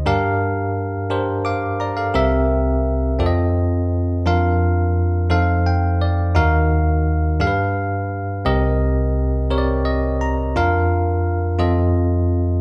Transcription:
<<
  \new Staff \with { instrumentName = "Tine electric piano" } { \time 6/8 \key bes \major \tempo 4. = 57 << { r2 <f'' d'''>8 <d'' bes''>16 <a' f''>16~ | <a' f''>16 r2 r8. | r2 g''8 d''8 | r2. |
r2 ees''8 bes''8 | r2. | } \\ { <d' g' bes' f''>4~ <d' g' bes' f''>16 r16 <d' g' bes' c''>4~ <d' g' bes' c''>16 r16 | <c' g' bes' e''>4~ <c' g' bes' e''>16 r16 <c' f' a' d'' ees''>4~ <c' f' a' d'' ees''>16 r16 | <d' f' bes' f''>4~ <d' f' bes' f''>16 r16 <ees' a' c'' f''>4~ <ees' a' c'' f''>16 r16 | <ees' ges' bes' f''>4~ <ees' ges' bes' f''>16 r16 <d' g' a' b' f''>4~ <d' g' a' b' f''>16 r16 |
<c' g' bes' ees''>4~ <c' g' bes' ees''>16 r16 <c' g' bes' des'' d''>4~ <c' g' bes' des'' d''>16 r16 | <d' f' bes' f''>4~ <d' f' bes' f''>16 r16 <c' f' a' ees''>4~ <c' f' a' ees''>16 r16 | } >> }
  \new Staff \with { instrumentName = "Tine electric piano" } { \clef bass \time 6/8 \key bes \major g,2. | <c, c>4. f,4. | f,4. f,4. | <ees, ees>4. g,4. |
<c, c>2. | f,4. f,4. | }
>>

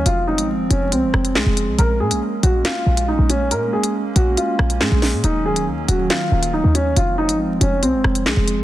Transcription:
<<
  \new Staff \with { instrumentName = "Upright piano" } { \time 4/4 \key bes \minor \tempo 4 = 139 f'8 ees'8 r8 des'8 c'4 aes4 | bes'8 aes'8 r8 ges'8 f'4 ees'8 des'8 | bes'8 aes'8 r8 ges'8 f'4 aes4 | ees'8 aes'8 r8 ges'8 f'4 ees'8 des'8 |
f'8 ees'8 r8 des'8 c'4 aes4 | }
  \new Staff \with { instrumentName = "Analog synth pad" } { \clef bass \time 4/4 \key bes \minor << { <f c'>1 | des'1~ | des'1 | <ees ges>1 |
<f c'>1 | } \\ { aes1 | bes1~ | bes1~ | bes1 |
aes1 | } >> }
  \new Staff \with { instrumentName = "808-style bass" } { \clef bass \time 4/4 \key bes \minor f,,8. aes,,16. f,,16. f,,8 c,16 f,,16 f,,8 c,16 f,,8 c,16 | bes,,8 bes,16 bes,,16 r8 bes,,8 r8 bes,,8. bes,,8. | bes,8 r4 bes,,8 r8 bes,,8 bes,16 bes,,8 bes,16 | ees,,4 ees,8 ees,,8 r8 ees,,8. ees,8. |
f,,8. aes,,16. f,,16. f,,8 c,16 f,,16 f,,8 c,16 f,,8 c,16 | }
  \new DrumStaff \with { instrumentName = "Drums" } \drummode { \time 4/4 hh8. hh16 r8 hh8 hh8 ss16 hh16 <hc sn>8 hh8 | hh8. hh16 r8 hh8 <hc hh sn>8. hh16 r8 hh8 | hh8. hh16 r8 hh8 hh8 ss16 hh16 <hc sn>8 <hho sn>8 | hh8. hh16 r8 hh8 <hc hh sn>8. hh16 r8 hh8 |
hh8. hh16 r8 hh8 hh8 ss16 hh16 <hc sn>8 hh8 | }
>>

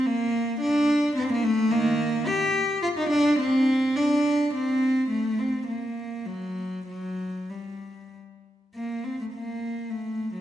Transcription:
\new Staff \with { instrumentName = "Cello" } { \time 3/4 \key bes \major \tempo 4 = 105 bes4 d'4 c'16 bes16 a8 | <ees bes>4 g'4 f'16 ees'16 d'8 | c'4 d'4 c'4 | a8 c'8 bes4 fis4 |
fis4 g4 r4 | bes8 c'16 a16 bes4 a8. fis16 | }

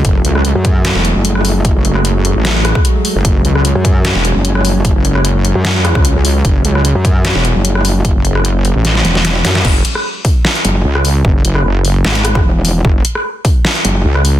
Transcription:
<<
  \new Staff \with { instrumentName = "Analog synth pad" } { \clef bass \time 4/4 \key fis \minor \tempo 4 = 150 << { a1~ | a1 | cis'1~ | cis'1~ |
cis'1~ | cis'1 | r1 | r1 |
r1 | } \\ { <fis gis>1~ | <fis gis>1~ | <fis gis>1~ | <fis gis>1~ |
<fis gis>1~ | <fis gis>1 | r1 | r1 |
r1 | } >> }
  \new Staff \with { instrumentName = "Wobble bass" } { \clef bass \time 4/4 \key fis \minor r4 r16 fis,4 r8 fis,,4~ fis,,16~ | fis,,16 r2. r8. | r4 r16 fis,4 r8 fis,,4~ fis,,16~ | fis,,16 r4. fis,4 cis,8 r8. |
r4 r16 fis,4 r8 fis,,4~ fis,,16~ | fis,,16 r2 r16 e,,4 fis,8 | r2 r8 fis,,8 r4 | r2 gis,,4 e,,4 |
r2 r8 fis,,8 r4 | }
  \new Staff \with { instrumentName = "Wobble bass" } { \clef bass \time 4/4 \key fis \minor fis,,8 cis,8. r4 e,,8 r4 r16 | r16 fis,,4. a,,4 r4 fis,,16 | fis,,8 cis,8. r4 e,,8 r4 r16 | r16 fis,,4. r4. cis,8. |
fis,,8 cis,8. r4 e,,8 r4 r16 | r16 fis,,4. a,,8. r4. | fis,,8 r2 r8 cis,4 | fis,,8 fis,,8 fis,,4 r2 |
fis,,8 r2 r8 cis,4 | }
  \new DrumStaff \with { instrumentName = "Drums" } \drummode { \time 4/4 <hh bd>8 hh16 ss16 hh8 <hh bd>8 <hh sn>8 hh8 hh16 ss16 hho8 | <hh bd>8 hh16 ss16 hh8 hh8 <hh sn>8 <hh ss>16 <bd ss>16 hh8 hho8 | <hh bd>8 hh16 ss16 hh8 <hh bd>8 <hh sn>8 hh8 hh16 ss16 hho8 | <hh bd>8 hh16 ss16 hh8 hh8 <hh sn>8 <hh ss>16 <bd ss>16 hh8 hho8 |
<hh bd>8 hh16 ss16 hh8 <hh bd>8 <hh sn>8 hh8 hh16 ss16 hho8 | <hh bd>8 hh16 ss16 hh8 hh8 <hh sn>16 sn16 hh16 sn16 <hh sn>8 <hho sn>16 sn16 | <cymc bd>8 hh16 ss16 r8 <hho bd>8 sn16 hh16 hh8 r16 ss16 hho8 | bd8 hh16 ss16 r8 hho8 sn16 hh16 <hh ss>16 <bd ss>16 r8 hho8 |
bd8 hh16 ss16 r8 <hho bd>8 sn16 hh16 hh8 r16 ss16 hho8 | }
>>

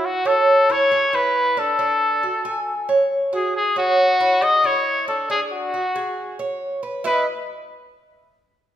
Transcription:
<<
  \new Staff \with { instrumentName = "Trumpet" } { \time 4/4 \key e \major \tempo 4 = 137 fis'8 a'4 cis''4 b'4 a'8~ | a'2~ a'8 r4 gis'8 | gis'8 fis'4. dis''8 cis''4 a'8 | gis'8 fis'2 r4. |
b'8 r2. r8 | }
  \new Staff \with { instrumentName = "Cuban tres" } { \time 4/4 \key e \major fis'8 cis'4 e'8 gis'8 e'4 d'8 | d'4 fis'8 gis''4 cis''4 fis'8~ | fis'8 cis'4 e'8 gis'8 e'4 d'8 | d'4 fis'8 gis'4 cis''4 b'8 |
<e' b' dis''>8 r2. r8 | }
>>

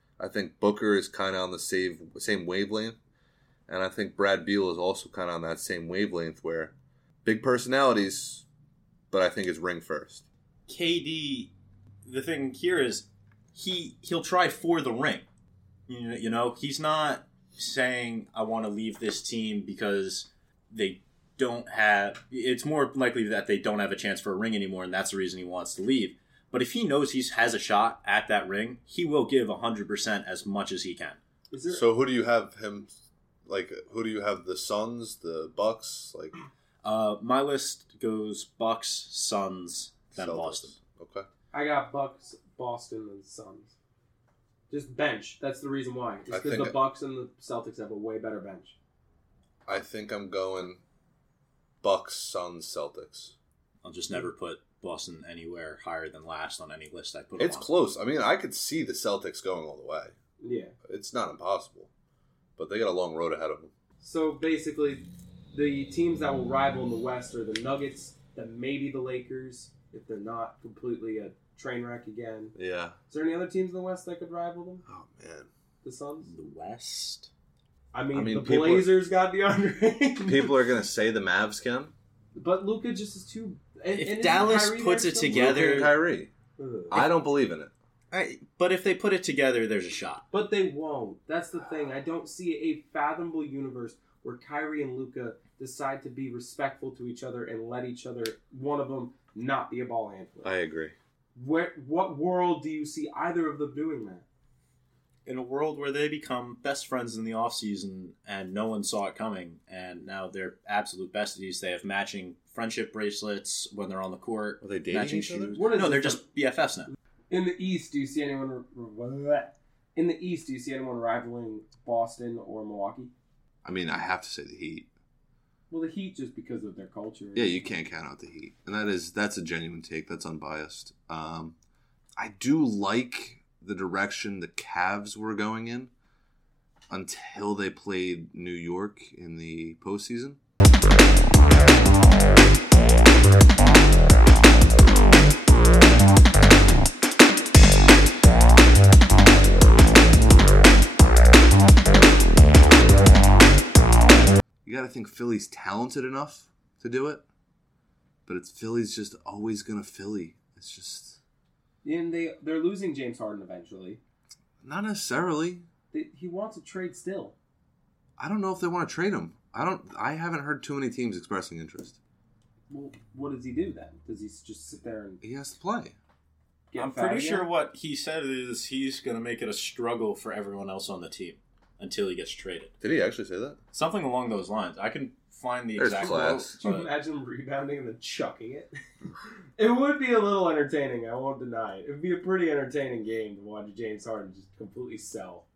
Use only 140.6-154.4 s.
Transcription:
<<
  \new Staff \with { instrumentName = "Detuned saw bass" } { \clef bass \time 4/4 \key g \minor \tempo 4 = 174 r8 g,,4. d,4. g,8 | g,,4. r8 bes,,4. g,8 | r8 g,,4. a,,2 | g,,4. r8 bes,,4. g,8 |
r8 g,,4. r2 | g,,4. r8 bes,,4. g,8 | r8 g,,4. a,,2 | g,,4. r8 bes,,4. g,8 |
r8 g,,4. d,4. g,8 | g,,4. r8 bes,,4. g,8 | }
  \new DrumStaff \with { instrumentName = "Drums" } \drummode { \time 4/4 <hh bd>16 sn16 hh16 sn16 <hh sn>8 hh8 <hh bd>8 <hh bd sn>16 hh16 <hh sn>16 sn16 <hh bd>16 hh16 | <hh bd>16 sn16 hh8 <hh sn>8 hh8 <hh bd>8 hh16 hh16 <hh sn>16 sn16 hh16 hh16 | <hh bd>16 sn16 hh16 sn16 <hh sn>8 hh8 <hh bd>8 <hh bd sn>16 hh16 <hh sn>8 <hh bd>16 hh16 | <hh bd>16 sn16 hh8 <hh sn>8 hh8 <hh bd>8 hh16 hh16 <hh sn>16 sn16 hh16 hh16 |
<hh bd>16 sn16 hh16 <hh sn>16 <hh sn>8 <hh sn>8 hh8 <hh sn>16 hh16 <hh sn>16 sn16 hh16 hh16 | <cymc hh bd>16 sn16 hh8 <hh sn>8 hh8 <hh bd>8 hh16 hh16 <hh sn>16 sn16 hh16 hh16 | <hh bd>16 sn16 hh16 sn16 <hh sn>8 hh8 <hh bd>8 <hh bd sn>16 hh16 <hh sn>8 <hh bd>16 hh16 | <hh bd>16 sn16 hh8 <hh sn>8 hh8 <hh bd>8 hh16 hh16 <hh sn>16 sn16 hh16 hh16 |
<hh bd>16 sn16 hh16 sn16 <hh sn>8 hh8 <hh bd>8 <hh bd sn>16 hh16 <hh sn>16 sn16 <hh bd>16 hh16 | <hh bd>16 sn16 hh8 <hh sn>8 hh8 <hh bd>8 hh16 hh16 <hh sn>16 sn16 hh16 hh16 | }
>>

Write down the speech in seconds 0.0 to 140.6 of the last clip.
I think Booker is kind of on the same same wavelength, and I think Brad Beal is also kind of on that same wavelength where big personalities, but I think it's ring first. KD the thing here is he he'll try for the ring. You know, he's not saying I want to leave this team because they don't have. It's more likely that they don't have a chance for a ring anymore, and that's the reason he wants to leave. But if he knows he has a shot at that ring, he will give hundred percent as much as he can. Is there, So who do you have him? Like who do you have? The Suns, the Bucks, like Uh, my list goes Bucks, Suns, then Celtics. Boston. Okay. I got Bucks, Boston, and Suns. Just bench. That's the reason why. It's because the Bucks and the Celtics have a way better bench. I think I'm going Bucks, Suns, Celtics. I'll just never put Boston anywhere higher than last on any list I put. 'em It's on. close. I mean, I could see the Celtics going all the way. Yeah. It's not impossible, but they got a long road ahead of them. So basically, the teams that will rival in the West are the Nuggets, then maybe the Lakers, if they're not completely a train wreck again. Yeah. Is there any other teams in the West that could rival them? Oh man. The Suns? The West. I mean, I mean, the people- Blazers got DeAndre. People are gonna say the Mavs can. but Luka just is too. And, If and Dallas Kyrie puts it together- Luka and Kyrie. Ugh. I don't believe in it. I, but if they put it together, there's a shot. But they won't. That's the thing. I don't see a fathomable universe where Kyrie and Luka decide to be respectful to each other and let each other, one of them, not be a ball handler. I agree. Where, what world do you see either of them doing that? In a world where they become best friends in the offseason and no one saw it coming, and now they're absolute besties. They have matching friendship bracelets when they're on the court. Are they dating matching each other? shoes. What is no, they're just BFFs now. In the East, do you see anyone? In the East, do you see anyone rivaling Boston or Milwaukee? I mean, I have to say the Heat. Well, the Heat just because of their culture. Yeah, you can't count out the Heat, and that is that's a genuine take. That's unbiased. Um, I do like the direction the Cavs were going in until they played New York in the postseason.